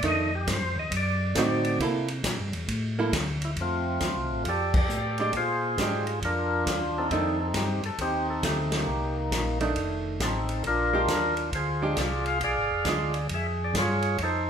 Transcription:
0.03 F2 D#3 A3 D4, kick, ride
0.08 D#5
0.35 G4
0.47 G2, kick, snare, hi-hat pedal, ride
0.53 C5
0.61 F2
0.76 D#2 D#5
0.91 F#2, kick, ride
0.97 D5
1.35 A2 D3 C4 D#4 F#4, kick, snare, hi-hat pedal, ride
1.65 ride
1.79 C3 A#3 E4 A4, kick, ride
2.08 ride
2.24 A#2, kick, snare, hi-hat pedal, ride
2.39 G2
2.53 E2, ride
2.68 A2, kick, ride
2.99 A#3 E4 A4
3.12 D2, kick, snare, hi-hat pedal, ride
3.42 E4, ride
3.56 F2, kick, ride
3.61 A3 C4 F4
4.00 D#2, kick, snare, hi-hat pedal, ride
4.16 C2
4.31 A1
4.45 F2 G4, kick, ride
4.49 A4 D5
4.74 G4 A4 D5, kick, crash
4.89 A2, hi-hat pedal
5.18 G#3 D4 G4 D5, ride
5.33 A#2 C5, kick, ride
5.37 F4 G#4
5.77 G#2 G#3 D4 G4, kick, snare, hi-hat pedal, ride
6.07 ride
6.22 F2 D4 F4 A#4, kick, ride
6.66 D#2, kick, snare, hi-hat pedal, ride
6.98 C4 D#4 A4
7.10 F2 D#3 A3 D4, kick, ride
7.41 A4
7.54 G2 G4, kick, snare, hi-hat pedal, ride
7.83 G2 A4, ride
7.98 D#2 C4 D#4 G4, kick, ride
8.30 A4
8.42 D2 A3, kick, snare, hi-hat pedal, ride
8.47 G4
8.72 snare, ride
8.77 A#3 D#4 G4
8.87 C2
9.31 A#1, kick, snare, hi-hat pedal, ride
9.60 D#3 A3 D4, ride
9.75 F1, kick, ride
10.20 A1 A4, kick, snare, hi-hat pedal, ride
10.24 C4 D#4
10.49 ride
10.64 A#1 D4 F4 A#4, kick, ride
10.93 G#3 D4 G4
11.08 D#2, kick, snare, hi-hat pedal, ride
11.37 ride
11.52 D2 F4 G#4 C5, kick, ride
11.82 G#3 D4 G4
11.96 C2 D5, kick, snare, hi-hat pedal, ride
12.26 F5, ride
12.41 B1 G#4 D5 F5, kick, ride
12.56 G#1
12.71 F1
12.85 D2 G#3 D4 F4, kick, snare, hi-hat pedal, ride
13.14 ride
13.29 F2, kick, ride
13.34 G#4 E5
13.64 D5
13.74 G2, kick, snare, hi-hat pedal, ride
13.78 F4 G#4 C#5
14.02 ride
14.18 F2, kick, ride
14.23 D#4 A4 C5

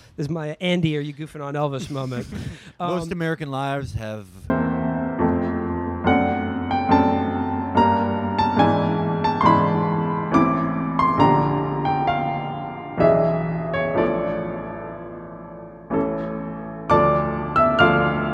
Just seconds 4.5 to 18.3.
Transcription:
Already playing: E2 A#3 C4 C5 E5 G5
5.19 F2 A3 C4
6.04 F#2 A3 C4 D4 F#5
6.71 G5
6.89 F#2 A3 C4 D4 A5
7.75 G2 G3 A#3 D4 A#5
8.39 A5
8.57 G#2 E3 D4 E4 G#5
9.24 A5
9.41 G#2 E3 C6
9.45 D4 E4 B5
10.31 A1 E3 C4 E4 D6
10.99 C6
11.17 A#1 D3 D4 G4 A#5
11.85 G5
12.07 F5
12.98 B1 E3 D4 G#4 E5
13.74 C#5
13.94 A1 F3 D4 A4 D5
15.90 A1 E3 C#4 A4
16.90 D2 F3 D4 A4 D5 A5 D6
17.56 E5 E6
17.79 D2 F3 D4 A4 F5 D6 F6

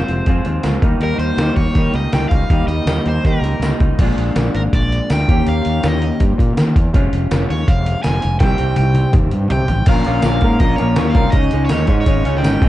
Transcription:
Already playing: F3 G#3 C4 F4 C5
0.08 F1, closed hi-hat
0.26 F2 F3 G#3 C4 F4, kick, closed hi-hat
0.45 D#2 G#3 C4 F4, closed hi-hat
0.63 C#2 F3 G#3 C4 F4, snare, closed hi-hat, tambourine
0.81 D#2 D#3 G3 A#3 D#4, kick, closed hi-hat
1.00 D#2 D#3 G3 A#3 D#4 A#4, closed hi-hat
1.18 D#2 G3 A#3 D#4 C5, closed hi-hat
1.37 D#2 D#3 G3, snare, closed hi-hat, tambourine
1.41 A#3 D#4
1.56 D#2 C#5, kick, closed hi-hat
1.74 D#3 G3 A#3 D#4, kick, closed hi-hat
1.94 C#2 A#3 D#4 D#5, closed hi-hat
1.98 G3
2.13 C#2 D#3 G3 A#3 D#4 G5, snare, closed hi-hat, tambourine
2.29 C#2 D#4 F5, kick, closed hi-hat
2.33 G3 A#3
2.50 D#2 D#3 G3 A#3 D#4, kick, closed hi-hat
2.67 D#2 A#3 D#4 D#5, closed hi-hat
2.71 G3
2.86 D#2 D#3 G3 A#3, snare, closed hi-hat, tambourine
2.90 D#4
3.06 D#2 C5, closed hi-hat
3.24 D#3 G3 A#3 D#4 A#4, kick, closed hi-hat
3.41 C#2 G3 A#3 D#4, closed hi-hat
3.60 C#2 D#3 G3, snare, closed hi-hat, tambourine
3.64 A#3 D#4
3.80 C#2 G3 A#3 D#4, kick, closed hi-hat
3.99 A#1 A#2 F3 G#3 D4 F4, kick, closed hi-hat, crash
4.17 A#1, closed hi-hat
4.36 A#1, snare, closed hi-hat, tambourine
4.54 G#1 A#4, closed hi-hat
4.73 A#1 D5, kick, closed hi-hat
4.92 closed hi-hat
5.10 D2 G5, snare, closed hi-hat, tambourine
5.28 D#2 D#3 A#3 C#4 G4, kick, closed hi-hat
5.46 D#2 F5, closed hi-hat
5.65 D#2, closed hi-hat
5.83 D#2, snare, closed hi-hat, tambourine
5.88 D#5
6.02 closed hi-hat
6.20 G2, kick, closed hi-hat
6.38 A#2, kick, closed hi-hat
6.57 D#3, snare, closed hi-hat, tambourine
6.76 E2, kick, closed hi-hat
6.93 F1 F3 G#3 C#4 F4, kick, closed hi-hat
7.13 F1, closed hi-hat
7.31 F1, snare, closed hi-hat, tambourine
7.50 D#2 C#5, closed hi-hat
7.68 F1 F5, kick, closed hi-hat
7.86 closed hi-hat
8.03 F1 G#5, snare, closed hi-hat, tambourine
8.22 F1, closed hi-hat
8.40 C2 C3 D#3 G3 C4 G4 G5, kick, snare, closed hi-hat
8.58 C2, closed hi-hat
8.76 C2 G5, closed hi-hat, high tom
8.95 closed hi-hat, high tom
9.13 D#2, kick, closed hi-hat, mid tom
9.31 G2, closed hi-hat
9.50 C3 G5, closed hi-hat, floor tom
9.68 A1, closed hi-hat, floor tom
9.86 A#1 A#2 F3 A#3 C#4 F4 F5, kick, closed hi-hat, crash
9.90 A#4
10.05 A#1 A#2 F3 A#3 C#4 F4 A#4, closed hi-hat
10.22 A#1 A#2 F3 A#3 C#4 F4 A#4 F5, snare, closed hi-hat, tambourine
10.41 G#2 A#2 F3 A#3 C#4 F4 A#4, kick, closed hi-hat
10.60 A#1 A#2 F3 A#3 C#4 F4 A#4 D#5, kick, closed hi-hat
10.76 A#2 F3 A#3 C#4 C#5, closed hi-hat
10.80 A#1 F4 A#4
10.96 D#2 A#2 F3 A#3 C#4 F4 A#4, snare, closed hi-hat, tambourine
11.10 F5
11.14 C2 A#2 F3 A#3 C#4 F4 A#4, kick, closed hi-hat
11.30 C#2 C#3 D#5, kick, closed hi-hat
11.35 G#3 C#4 D#4
11.51 C#2 C#3 G#3 C#4 D#4, closed hi-hat
11.65 C#5, closed hi-hat, tambourine
11.70 D#2 C#3 G#3 C#4 D#4, snare
11.87 G#2 C#3 G#3 C#4 D#4, kick, closed hi-hat
12.01 C#5
12.06 G#1 C#3 G#3 C#4 D#4, kick, closed hi-hat
12.25 C#2 C#3 G#3 C#4 D#4, closed hi-hat
12.35 G5, snare
12.43 G#1 C#3 G#3 C#4 D#4, snare, closed hi-hat, tambourine
12.61 G#1 G#2 D#3 G#3 C4 D#4, kick, closed hi-hat

